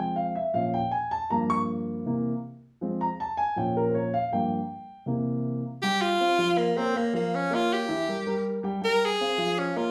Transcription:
Already playing: grand piano F3 G#3 C4 G5
0.16 grand piano F5
0.35 grand piano E5
0.53 grand piano A#2 F3 C#4 F5
0.74 grand piano G5
0.91 grand piano G#5
1.11 grand piano A5
1.30 grand piano G2 F3 A#3 A#5
1.50 grand piano C#6
2.06 grand piano C3 E3 A#3
2.81 grand piano F3 G#3 C4
3.01 grand piano A#5
3.20 grand piano A5
3.37 grand piano G#5
3.56 grand piano A#2 F3 C#4 G5
3.77 grand piano A#4
3.90 grand piano C5
3.94 grand piano C#5
4.14 grand piano F5
4.32 grand piano G2 F3 A#3 G5
5.06 grand piano C3 E3 A#3
5.82 grand piano G3 G4 G5, tenor saxophone G4
6.01 tenor saxophone F4
6.21 grand piano C4 C5 F5
6.38 grand piano F3 F4 F5
6.58 tenor saxophone A#3
6.76 grand piano A#3 A#4 C#5, tenor saxophone C4
6.95 grand piano A#3 A#4 C#5, tenor saxophone A#3
7.13 grand piano F3 F4 F5, tenor saxophone A#3
7.35 tenor saxophone C#4
7.51 grand piano A#3 A#4 C#5
7.55 tenor saxophone F4
7.73 tenor saxophone G4
7.88 grand piano E3 E4 E5
8.08 grand piano G3 G4 A#4
8.26 grand piano G3 G4 A#4
8.63 grand piano G3 G4 G5
8.81 grand piano G3 G4 G5, tenor saxophone A#4
9.05 tenor saxophone G#4
9.21 grand piano C4 C5 F5
9.38 grand piano F3 F4 F5
9.59 tenor saxophone C#4
9.76 grand piano A#3 A#4 C#5, tenor saxophone F4

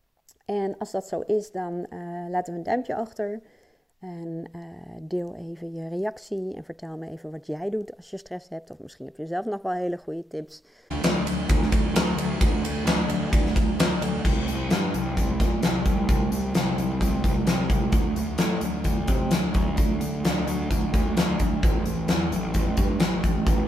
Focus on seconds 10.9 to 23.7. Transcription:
11.04 picked electric bass D2, snare, ride
11.26 picked electric bass D2, ride
11.49 picked electric bass D2, kick, ride
11.62 snare
11.72 picked electric bass D2, kick, ride
11.94 picked electric bass D2, snare, ride
12.16 picked electric bass D2, ride
12.41 picked electric bass D2, kick, ride
12.63 picked electric bass D2, ride
12.85 picked electric bass D2, snare, ride
13.08 picked electric bass D2, ride
13.33 picked electric bass D2, kick, ride
13.46 snare
13.56 picked electric bass D2, kick, ride
13.79 picked electric bass D2, snare, ride
14.01 picked electric bass D2, ride
14.25 picked electric bass C2, kick, crash
14.48 picked electric bass C2, closed hi-hat
14.70 picked electric bass G2, snare, closed hi-hat
14.94 picked electric bass C2, closed hi-hat
15.17 picked electric bass C2, kick, closed hi-hat
15.40 picked electric bass A#2, kick, snare, closed hi-hat
15.61 picked electric bass C2, snare, closed hi-hat
15.85 picked electric bass C2, kick, closed hi-hat
16.09 picked electric bass C2, kick, closed hi-hat
16.31 picked electric bass C2, closed hi-hat
16.55 picked electric bass C2, snare, closed hi-hat
16.77 picked electric bass C2, closed hi-hat
17.01 picked electric bass C2, kick, closed hi-hat
17.24 picked electric bass C2, kick, closed hi-hat
17.46 picked electric bass C2, snare, closed hi-hat
17.70 picked electric bass C2, kick, closed hi-hat
17.92 picked electric bass D2, kick, closed hi-hat
18.16 picked electric bass D2, closed hi-hat
18.38 picked electric bass A2, snare, closed hi-hat
18.61 picked electric bass D2, closed hi-hat
18.84 picked electric bass D2, kick, closed hi-hat
19.08 picked electric bass C3, kick, closed hi-hat
19.31 picked electric bass D2, snare, closed hi-hat
19.54 picked electric bass D2, kick, closed hi-hat
19.77 picked electric bass D2, kick, closed hi-hat
20.01 picked electric bass D2, closed hi-hat
20.25 picked electric bass D2, snare, closed hi-hat
20.47 picked electric bass D2, closed hi-hat
20.71 picked electric bass D2, kick, closed hi-hat
20.94 picked electric bass D2, kick, closed hi-hat
21.16 picked electric bass D2, snare, closed hi-hat
21.39 picked electric bass D2, kick, closed hi-hat
21.63 picked electric bass A1, kick, closed hi-hat
21.85 picked electric bass A1, closed hi-hat
22.08 picked electric bass E2, snare, closed hi-hat
22.31 picked electric bass A1, closed hi-hat
22.54 picked electric bass A1, kick, closed hi-hat
22.77 picked electric bass G2, kick, closed hi-hat
23.00 picked electric bass A1, snare, closed hi-hat
23.24 picked electric bass A1, kick, closed hi-hat
23.46 picked electric bass A1, kick, closed hi-hat

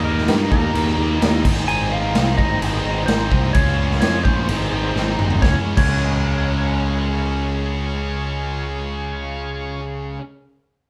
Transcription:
Already playing: fingered electric bass D#2, distorted electric guitar D#3, tonewheel organ A#3 D#4 G4 A#4
0.04 distorted electric guitar G3 A#3 D#4, electric slide guitar A#4
0.18 snare
0.27 fingered electric bass G2, distorted electric guitar D#3 G3 A#3 D#4, snare, crash
0.51 fingered electric bass D#2, distorted electric guitar G3 A#3 D#4, electric slide guitar A#4, kick
0.74 fingered electric bass D#2, distorted electric guitar D#3 G3 A#3 D#4, crash
0.97 fingered electric bass D#2, distorted electric guitar G3 A#3 D#4
1.21 fingered electric bass D#2, distorted electric guitar D#3 G3 A#3 D#4, snare, crash
1.44 fingered electric bass G#1, distorted electric guitar G#2 D#3 G#3 C4 D#4, tonewheel organ C4 D#4 G#4 C5, kick, crash
1.67 fingered electric bass G#1, distorted electric guitar G#2 D#3 G#3 C4 D#4, electric slide guitar G#5, crash
1.90 distorted electric guitar G#3 C4 D#4, electric slide guitar F5
2.14 fingered electric bass C2, distorted electric guitar D#3 G#3 C4 D#4, snare, crash
2.37 fingered electric bass G#1, distorted electric guitar G#3 C4 D#4, electric slide guitar D#5, kick
2.61 fingered electric bass G#1, distorted electric guitar G#2 D#3 G#3 C4 D#4, crash
2.83 fingered electric bass G#1, distorted electric guitar G#3 C4 D#4
3.06 fingered electric bass G#1, distorted electric guitar D#3 G#3 C4 D#4, electric slide guitar C5, snare, crash
3.30 fingered electric bass C2, distorted electric guitar G#3 C4 D#4, kick
3.53 fingered electric bass C#2, distorted electric guitar C#3 G#3 C#4 F4, tonewheel organ C#4 F4 G#4 C#5, electric slide guitar C#5, kick, crash
3.77 distorted electric guitar G#3 C#4 F4
3.91 snare
4.01 fingered electric bass F2, distorted electric guitar C#3 G#3 C#4 F4, electric slide guitar C#5, snare, crash
4.24 fingered electric bass A#1, distorted electric guitar G#3 C#4 F4, electric slide guitar C5, kick
4.48 fingered electric bass G#1, distorted electric guitar G#2 D#3 G#3 C4 D#4, tonewheel organ C4 D#4 G#4 C5, crash
4.71 fingered electric bass G#1, distorted electric guitar G#3 C4 D#4
4.94 fingered electric bass G#1, distorted electric guitar D#3 G#3 C4 D#4, snare
5.18 fingered electric bass G#1, distorted electric guitar G#3 C4 D#4, mid tom
5.30 floor tom
5.40 fingered electric bass C#2, distorted electric guitar C#3 G#3, tonewheel organ C#4 F4 G#4 C#5, electric slide guitar C#5, kick, snare
5.44 distorted electric guitar C#4
5.75 fingered electric bass C#2, distorted electric guitar C#3 G#3 C#4, electric slide guitar C#5, kick, crash

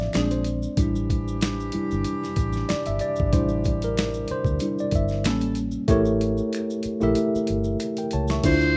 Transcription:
Already playing: tine electric piano F3 C4 D4 D5 E5 F5 G5
0.01 snare
0.13 fingered electric bass A#1, horn section F3 D4 G#4, tine electric piano G#3 C4 D4, finger snap, snare, closed hi-hat, maracas
0.31 tine electric piano C5, closed hi-hat, maracas
0.44 closed hi-hat, maracas
0.63 maracas
0.77 fingered electric bass A1, horn section E3 D4 G4, tine electric piano G3 D4 E4, kick, closed hi-hat, maracas
0.96 maracas
1.10 kick, closed hi-hat, maracas
1.28 maracas
1.41 finger snap, snare, closed hi-hat, maracas
1.60 maracas
1.72 tine electric piano G3 D4 E4, muted fingered electric bass stroke, closed hi-hat
1.91 fingered electric bass G1, maracas
2.04 closed hi-hat, maracas
2.24 snare, maracas
2.36 fingered electric bass A1, kick, closed hi-hat, maracas
2.53 snare, maracas
2.69 tine electric piano D5, finger snap, muted fingered electric bass stroke, snare, closed hi-hat, maracas
2.86 fingered electric bass G1, tine electric piano E5, closed hi-hat, maracas
2.99 tine electric piano D5, closed hi-hat, maracas
3.16 kick, maracas
3.21 fingered electric bass G#1
3.32 fingered electric bass A1, tine electric piano G3 D4 E4 C5, kick, closed hi-hat, maracas
3.49 maracas
3.64 kick, closed hi-hat, maracas
3.82 tine electric piano A#4, closed hi-hat, maracas
3.97 finger snap, snare, closed hi-hat, maracas
4.14 maracas
4.28 tine electric piano C5, muted fingered electric bass stroke, closed hi-hat
4.45 fingered electric bass D2, kick, maracas
4.60 tine electric piano G3 D4 E4, closed hi-hat, maracas
4.79 tine electric piano D5, maracas
4.91 fingered electric bass G1, kick, closed hi-hat, maracas
4.95 tine electric piano E5
5.08 snare, maracas
5.24 fingered electric bass A1, horn section E3 C#4 A4, tine electric piano G3 A#3 C#4, finger snap, snare, closed hi-hat, maracas
5.41 closed hi-hat, maracas
5.55 closed hi-hat, maracas
5.71 maracas
5.88 fingered electric bass A1, tine electric piano A3 E4 G4 A#4 C#5, kick, closed hi-hat, maracas
6.05 maracas
6.21 closed hi-hat
6.38 maracas
6.53 finger snap, closed hi-hat, maracas
6.70 maracas
6.83 muted fingered electric bass stroke, closed hi-hat, maracas
7.00 fingered electric bass A#1, tine electric piano A3 E4 G4 A#4 E5, maracas
7.15 closed hi-hat, maracas
7.35 muted fingered electric bass stroke, maracas
7.47 fingered electric bass G1, closed hi-hat
7.64 maracas
7.80 finger snap, closed hi-hat, maracas
7.97 tine electric piano A#4 G5, closed hi-hat, maracas
8.11 fingered electric bass C#2, tine electric piano C#5 A5, closed hi-hat, maracas
8.28 tine electric piano E5 C#6, snare, maracas
8.43 fingered electric bass D2, tine electric piano D3 D4 E4 F4 C5, muted trumpet C5, kick, closed hi-hat, crash, maracas
8.61 maracas

